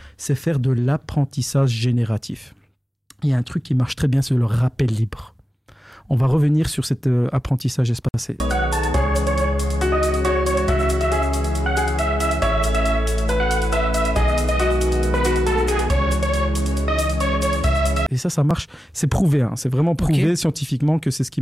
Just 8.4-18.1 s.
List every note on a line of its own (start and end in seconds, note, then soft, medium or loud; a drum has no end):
8.40 8.92 B1 medium
8.40 8.92 D#3 medium
8.40 12.38 G#3 medium
8.40 8.92 B3 medium
8.40 8.86 C#5 medium
8.50 8.65 F#5 medium
8.50 closed hi-hat medium
8.50 shaker soft
8.72 8.87 A5 medium
8.72 closed hi-hat medium
8.72 shaker medium
8.83 closed hi-hat medium
8.83 shaker soft
8.94 10.66 C#2 medium
8.94 14.12 E3 medium
8.94 14.12 C#4 medium
8.94 9.73 G#4 medium
8.94 9.16 C#5 loud
8.94 closed hi-hat medium
8.94 shaker soft
9.16 closed hi-hat medium
9.16 shaker medium
9.27 9.48 C#5 loud
9.27 closed hi-hat medium
9.27 shaker soft
9.38 closed hi-hat medium
9.38 shaker soft
9.59 closed hi-hat medium
9.59 shaker medium
9.70 closed hi-hat medium
9.70 shaker soft
9.81 10.23 F#4 medium
9.81 closed hi-hat medium
9.81 shaker soft
9.92 10.14 D#5 medium
10.03 closed hi-hat medium
10.03 shaker medium
10.14 closed hi-hat medium
10.14 shaker soft
10.25 10.66 F#4 medium
10.25 10.39 C#5 medium
10.25 closed hi-hat medium
10.25 shaker soft
10.46 10.61 C#5 medium
10.46 closed hi-hat medium
10.46 shaker medium
10.57 closed hi-hat medium
10.57 shaker soft
10.68 12.40 C#2 medium
10.68 11.10 F#4 medium
10.68 10.90 E5 loud
10.68 closed hi-hat medium
10.68 shaker soft
10.79 shaker soft
10.89 closed hi-hat medium
10.89 shaker medium
11.01 11.22 E5 medium
11.01 closed hi-hat medium
11.01 shaker soft
11.12 11.68 G#4 medium
11.12 closed hi-hat medium
11.12 shaker soft
11.22 shaker soft
11.33 closed hi-hat medium
11.33 shaker medium
11.44 closed hi-hat medium
11.44 shaker soft
11.55 closed hi-hat medium
11.55 shaker soft
11.66 11.88 F#5 medium
11.77 12.33 G#4 medium
11.77 closed hi-hat medium
11.77 shaker medium
11.87 closed hi-hat medium
11.87 shaker soft
11.99 12.13 E5 medium
11.99 closed hi-hat medium
11.99 shaker soft
12.20 12.35 E5 medium
12.20 closed hi-hat medium
12.20 shaker medium
12.31 closed hi-hat medium
12.31 shaker soft
12.42 14.14 A1 medium
12.42 14.14 A3 medium
12.42 13.20 C#5 medium
12.42 12.64 E5 loud
12.42 closed hi-hat medium
12.42 shaker soft
12.63 closed hi-hat medium
12.63 shaker medium
12.74 12.96 E5 medium
12.74 closed hi-hat medium
12.74 shaker soft
12.86 closed hi-hat medium
12.86 shaker soft
13.07 closed hi-hat medium
13.07 shaker medium
13.18 closed hi-hat medium
13.18 shaker soft
13.29 13.70 B4 medium
13.29 closed hi-hat medium
13.29 shaker soft
13.40 13.61 F#5 medium
13.51 closed hi-hat medium
13.51 shaker medium
13.62 closed hi-hat medium
13.62 shaker soft
13.72 14.14 B4 medium
13.72 13.87 E5 medium
13.72 closed hi-hat medium
13.72 shaker soft
13.94 14.09 E5 medium
13.94 closed hi-hat medium
13.94 shaker medium
14.05 closed hi-hat medium
14.05 shaker soft
14.16 15.88 B1 medium
14.16 15.88 D#3 medium
14.16 18.06 G#3 medium
14.16 15.88 B3 medium
14.16 14.57 G#4 medium
14.16 14.38 D#5 loud
14.16 closed hi-hat medium
14.16 shaker soft
14.28 shaker soft
14.38 closed hi-hat medium
14.38 shaker medium
14.48 14.70 D#5 medium
14.48 closed hi-hat medium
14.48 shaker soft
14.59 15.16 F#4 medium
14.59 closed hi-hat medium
14.59 shaker soft
14.70 shaker soft
14.81 closed hi-hat medium
14.81 shaker medium
14.92 closed hi-hat medium
14.92 shaker soft
15.03 closed hi-hat medium
15.03 shaker soft
15.14 15.35 B4 medium
15.14 shaker soft
15.24 15.81 F#4 medium
15.24 closed hi-hat medium
15.24 shaker medium
15.36 closed hi-hat medium
15.36 shaker soft
15.46 15.61 A4 medium
15.46 closed hi-hat medium
15.46 shaker soft
15.58 shaker soft
15.68 15.83 G#4 medium
15.68 closed hi-hat medium
15.68 shaker medium
15.79 closed hi-hat medium
15.79 shaker soft
15.90 17.62 C#2 medium
15.90 18.06 E3 medium
15.90 18.06 C#4 medium
15.90 16.11 C#5 loud
15.90 closed hi-hat medium
15.90 shaker soft
16.11 closed hi-hat medium
16.11 shaker medium
16.23 16.44 C#5 medium
16.23 closed hi-hat medium
16.23 shaker soft
16.34 closed hi-hat medium
16.34 shaker soft
16.55 closed hi-hat medium
16.55 shaker medium
16.66 closed hi-hat medium
16.66 shaker soft
16.77 closed hi-hat medium
16.77 shaker soft
16.88 17.09 D#5 medium
16.99 closed hi-hat medium
16.99 shaker medium
17.10 closed hi-hat medium
17.10 shaker soft
17.20 17.35 C#5 medium
17.20 closed hi-hat medium
17.20 shaker soft
17.42 17.57 C#5 medium
17.42 closed hi-hat medium
17.42 shaker medium
17.53 closed hi-hat medium
17.53 shaker soft
17.64 18.06 C#2 medium
17.64 17.86 E5 loud
17.64 closed hi-hat medium
17.64 shaker soft
17.75 shaker soft
17.85 closed hi-hat medium
17.85 shaker medium
17.96 18.06 E5 medium
17.96 closed hi-hat medium
17.96 shaker soft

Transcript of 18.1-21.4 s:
Et ça, ça marche, c'est prouvé, hein, c'est vraiment prouvé scientifiquement que c'est ce qui